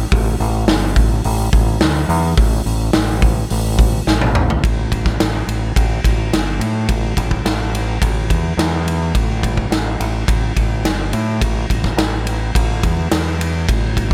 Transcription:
0.12 fingered electric bass A1, kick, open hi-hat
0.40 fingered electric bass A1, open hi-hat
0.67 fingered electric bass G1, snare, open hi-hat
0.96 fingered electric bass A1, kick, open hi-hat
1.24 fingered electric bass A1, open hi-hat
1.53 fingered electric bass A1, kick, open hi-hat
1.80 fingered electric bass D2, snare, open hi-hat
2.09 fingered electric bass E2, open hi-hat
2.37 fingered electric bass A1, kick, open hi-hat
2.65 fingered electric bass A1, open hi-hat
2.93 fingered electric bass A1, snare, open hi-hat
3.22 kick, open hi-hat
3.50 fingered electric bass A1, open hi-hat
3.79 kick, open hi-hat
4.07 fingered electric bass A1, snare
4.21 high tom
4.35 mid tom
4.50 floor tom
4.64 fingered electric bass A1, kick, ride
4.92 kick, ride
5.06 kick, snare
5.20 fingered electric bass A1, snare, ride
5.47 fingered electric bass A1, ride
5.76 fingered electric bass A1, kick, ride
6.04 fingered electric bass A1, kick, ride
6.32 fingered electric bass G1, snare, ride
6.59 fingered electric bass A2, ride
6.89 fingered electric bass A1, kick, ride
7.17 fingered electric bass A1, kick, ride
7.31 kick
7.45 fingered electric bass A1, snare, ride
7.75 ride
8.02 fingered electric bass A1, kick, ride
8.30 fingered electric bass E2, kick, ride
8.57 fingered electric bass E2, snare, ride
8.88 ride
9.15 fingered electric bass A1, kick, ride
9.43 kick, ride
9.57 kick
9.70 fingered electric bass A1, snare, ride
10.00 fingered electric bass A1, ride
10.28 fingered electric bass A1, kick, ride
10.56 fingered electric bass A1, kick, ride
10.84 fingered electric bass G1, snare, ride
11.13 fingered electric bass A2, ride
11.41 fingered electric bass A1, kick, ride
11.70 fingered electric bass A1, kick, ride
11.84 kick, snare
11.97 fingered electric bass A1, snare, ride
12.27 ride
12.55 fingered electric bass A1, kick, ride
12.83 fingered electric bass E2, kick, ride
13.11 fingered electric bass E2, snare, ride
13.41 ride
13.69 fingered electric bass A1, kick, ride
13.97 kick, ride

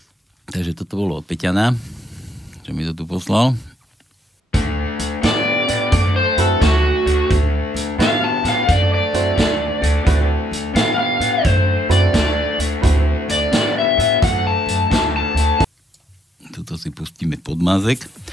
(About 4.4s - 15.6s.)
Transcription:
4.54 upright bass D2, overdriven electric guitar D3 A3, kick, closed hi-hat
4.99 upright bass D2, closed hi-hat
5.21 upright bass A2, overdriven electric guitar D3 B3, snare, closed hi-hat
5.26 electric slide guitar D5
5.68 upright bass A2, overdriven electric guitar D3 B3, closed hi-hat
5.91 upright bass F#2, overdriven electric guitar D3 A3, kick, closed hi-hat
6.16 electric slide guitar C5
6.37 upright bass F#2, upright piano C4 E4 F#4 B4, electric slide guitar A4, closed hi-hat
6.60 upright bass D2, overdriven electric guitar D3 A3, electric slide guitar F#4, kick, snare, closed hi-hat
7.06 upright bass D2, overdriven electric guitar D3 A3, closed hi-hat
7.29 upright bass D2, overdriven electric guitar D3 A3, kick, closed hi-hat
7.74 upright bass D2, closed hi-hat
7.98 upright bass A2, overdriven electric guitar D3 B3, upright piano B3 E4 F#4 B4, electric slide guitar F5, snare, closed hi-hat
8.24 electric slide guitar A5
8.43 upright bass A2, overdriven electric guitar D3 B3, snare, closed hi-hat
8.49 electric slide guitar F5
8.66 upright bass F#2, overdriven electric guitar D3 A3, kick, closed hi-hat
8.72 electric slide guitar D5
8.94 electric slide guitar D5
9.14 upright bass F#2, upright piano C4 E4 F#4 C5, closed hi-hat
9.36 upright bass D2, overdriven electric guitar D3 A3, kick, snare, closed hi-hat
9.81 upright bass D2, overdriven electric guitar D3 A3, closed hi-hat
10.05 upright bass D2, overdriven electric guitar D3 A3, upright piano C4 E4 F#4 B4, kick, closed hi-hat
10.51 upright bass D2, closed hi-hat
10.73 upright bass A2, overdriven electric guitar D3 B3, electric slide guitar F5, snare, closed hi-hat
10.99 electric slide guitar F5
11.20 upright bass A2, overdriven electric guitar D3 B3, closed hi-hat
11.43 upright bass F#2, overdriven electric guitar D3 A3, electric slide guitar C5, kick, closed hi-hat
11.89 upright bass F#2, upright piano C4 E4 F#4 B4, electric slide guitar D5, closed hi-hat
12.13 upright bass D2, overdriven electric guitar D3 A3, kick, snare, closed hi-hat
12.59 upright bass D2, overdriven electric guitar D3 A3, closed hi-hat
12.81 upright bass D2, overdriven electric guitar D3 A3, upright piano C4 E4 F#4 B4, kick, closed hi-hat
13.29 upright bass D2, electric slide guitar D5, closed hi-hat
13.52 upright bass A2, overdriven electric guitar D3 B3, snare, closed hi-hat
13.78 electric slide guitar E5
13.97 upright bass A2, overdriven electric guitar D3 B3, closed hi-hat
14.21 upright bass F#2, overdriven electric guitar D3 A3, electric slide guitar F#5, kick, closed hi-hat
14.47 electric slide guitar A5
14.66 upright bass F#2, closed hi-hat
14.90 upright bass D2, overdriven electric guitar D3 A3, kick, snare, closed hi-hat
15.17 electric slide guitar A5
15.34 upright bass D2, overdriven electric guitar D3 A3, closed hi-hat
15.59 upright bass G1, overdriven electric guitar G2 D3, upright piano B3 E4 F4 A4, kick, closed hi-hat

